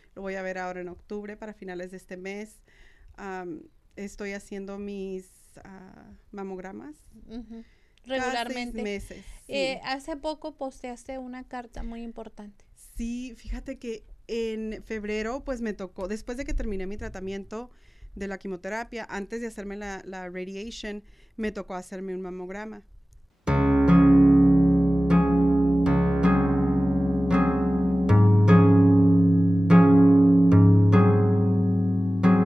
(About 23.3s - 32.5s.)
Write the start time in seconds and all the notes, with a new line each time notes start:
23.47 C#2
23.88 F3 C#4 G#4
25.10 F3 C#4 G#4
25.86 C#2
26.23 F#3 C4 G#4
27.30 F#3 C4 G#4
28.09 G#2
28.48 F3 C#4 G#4
29.70 F3 C#4 G#4
30.52 G#2
30.92 F#3 C4 G#4
32.23 F#3 C4 G#4